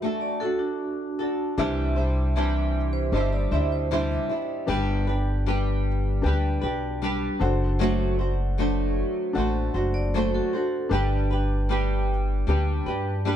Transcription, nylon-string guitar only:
0.02 0.41 A3 medium
0.02 0.42 D4 medium
0.02 0.42 F#4 medium
0.02 0.40 A4 medium
0.41 1.22 D4 soft
0.41 1.19 F#4 medium
0.41 1.18 A4 medium
1.19 1.57 D4 soft
1.19 1.59 F#4 soft
1.19 1.58 A4 medium
1.58 1.97 C3 medium
1.58 1.97 E3 medium
1.58 1.97 G3 medium
1.58 1.97 D4 medium
1.58 1.96 E4 medium
1.58 1.95 C5 medium
1.96 2.35 G3 soft
1.96 2.35 D4 soft
1.96 2.36 E4 medium
1.96 2.35 C5 medium
2.36 3.14 C3 medium
2.36 3.14 E3 medium
2.36 3.12 G3 medium
2.36 3.13 D4 medium
2.36 3.13 E4 medium
2.36 3.14 C5 medium
3.12 3.52 G3 medium
3.12 3.52 D4 medium
3.12 3.51 E4 medium
3.12 3.50 C5 medium
3.52 3.90 G3 soft
3.52 3.90 D4 soft
3.52 3.91 E4 medium
3.52 3.91 C5 medium
3.91 4.30 C3 medium
3.91 4.30 E3 medium
3.91 4.30 G3 medium
3.91 4.30 D4 medium
3.91 4.29 E4 loud
3.91 4.28 C5 medium
4.29 4.66 G3 soft
4.29 4.67 D4 medium
4.29 4.69 E4 medium
4.29 4.69 C5 medium
4.68 5.07 G3 medium
4.68 5.08 D4 medium
4.68 5.07 G4 medium
4.68 5.06 B4 medium
5.07 5.45 D4 soft
5.07 5.46 G4 medium
5.07 5.47 B4 medium
5.46 6.22 G3 medium
5.46 6.24 D4 medium
5.46 6.25 G4 medium
5.46 6.25 B4 medium
6.23 6.63 G3 medium
6.23 6.63 D4 medium
6.23 6.62 G4 medium
6.23 6.60 B4 medium
6.61 7.01 D4 soft
6.61 7.02 G4 medium
6.61 7.01 B4 medium
7.02 7.41 G3 medium
7.02 7.41 D4 medium
7.02 7.42 G4 medium
7.02 7.40 B4 loud
7.41 7.79 D4 soft
7.41 7.80 F#4 medium
7.41 7.80 C5 medium
7.79 8.19 F#3 medium
7.79 8.19 A3 medium
7.79 8.19 D4 medium
7.79 8.19 F#4 medium
7.79 8.18 C5 loud
8.19 8.58 D4 soft
8.19 8.58 F#4 soft
8.19 8.58 C5 medium
8.58 9.36 F#3 medium
8.58 9.34 A3 medium
8.58 9.35 D4 medium
8.58 9.36 F#4 medium
8.58 9.37 C5 medium
9.35 9.74 A3 medium
9.35 9.75 D4 medium
9.35 9.74 F#4 medium
9.35 9.73 C5 medium
9.74 10.14 D4 soft
9.74 10.14 F#4 medium
9.74 10.13 C5 medium
10.14 10.53 F#3 medium
10.14 10.53 A3 medium
10.14 10.53 D4 medium
10.14 10.53 F#4 medium
10.14 10.52 C5 medium
10.53 10.90 D4 soft
10.53 10.92 F#4 soft
10.53 10.92 C5 medium
10.91 11.30 G3 medium
10.91 11.30 D4 medium
10.91 11.31 G4 medium
10.91 11.29 B4 medium
11.31 11.68 D4 soft
11.31 11.69 G4 medium
11.31 11.69 B4 medium
11.69 12.46 G3 medium
11.69 12.47 D4 medium
11.69 12.48 G4 medium
11.69 12.48 B4 medium
12.47 12.86 G3 medium
12.47 12.86 D4 medium
12.47 12.86 G4 medium
12.47 12.85 B4 medium
12.86 13.24 D4 soft
12.86 13.25 G4 medium
12.86 13.25 B4 medium
13.25 13.36 G3 medium
13.25 13.36 D4 medium
13.25 13.36 G4 medium
13.25 13.36 B4 medium

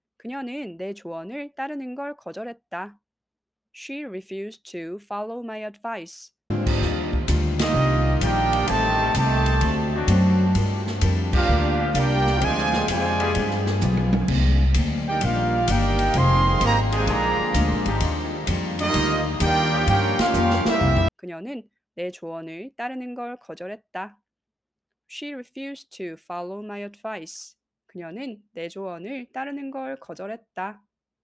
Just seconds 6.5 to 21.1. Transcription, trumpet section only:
7.61 8.19 A#3 medium
7.61 8.19 F4 medium
7.61 8.19 G4 medium
7.61 8.19 D#5 medium
8.23 8.70 F4 medium
8.23 8.69 A#4 medium
8.23 8.70 D5 medium
8.23 8.70 G5 loud
8.70 9.16 G4 loud
8.70 9.16 C5 medium
8.70 9.16 D#5 loud
8.70 9.16 A5 loud
9.17 9.60 G4 medium
9.17 9.91 C5 medium
9.17 9.60 D#5 medium
9.17 9.91 A5 loud
11.36 11.88 D4 medium
11.36 11.88 G4 medium
11.36 11.88 A#4 medium
11.36 11.88 F5 loud
11.94 11.97 F5 medium
11.98 12.43 F4 medium
11.98 12.43 A#4 medium
11.98 12.43 D5 medium
11.98 12.43 G5 loud
12.44 12.90 F4 loud
12.44 12.90 C5 loud
12.44 12.90 D5 loud
12.44 12.90 G#5 loud
12.91 13.64 F4 medium
12.91 13.33 C5 medium
12.91 13.64 D5 medium
12.91 13.64 G#5 loud
15.09 15.22 D#4 medium
15.09 15.22 A#4 medium
15.09 15.22 D5 medium
15.09 15.22 G5 medium
15.24 15.69 D#4 medium
15.24 15.69 A#4 medium
15.24 15.70 D5 medium
15.24 15.70 F5 medium
15.72 16.17 D#4 medium
15.72 16.17 A#4 medium
15.72 16.17 D5 medium
15.72 16.17 G5 loud
16.17 16.63 G#4 loud
16.17 16.63 D#5 medium
16.17 16.63 F5 loud
16.17 16.63 C6 loud
16.66 16.80 G4 medium
16.66 16.79 C5 medium
16.66 16.79 D#5 medium
16.66 16.79 A#5 loud
16.96 17.09 F4 medium
16.96 17.09 C5 medium
16.96 17.09 D#5 medium
16.96 17.09 G#5 loud
17.11 17.88 G#4 medium
17.11 17.88 D5 medium
17.11 17.88 F5 medium
17.11 17.88 A#5 loud
18.80 19.24 A#3 loud
18.80 19.24 F4 loud
18.80 19.24 G4 loud
18.80 19.24 D#5 loud
19.43 19.86 F4 loud
19.43 19.86 A#4 loud
19.43 19.86 D5 loud
19.43 19.86 G5 loud
19.90 20.19 F4 loud
19.90 20.19 A#4 loud
19.90 20.19 C#5 medium
19.90 20.19 G5 loud
20.22 20.68 C#4 medium
20.22 20.68 G4 medium
20.22 20.68 A#4 medium
20.22 20.68 F5 loud
20.69 21.09 C4 medium
20.69 21.09 G4 medium
20.69 21.09 A#4 medium
20.69 21.09 E5 loud

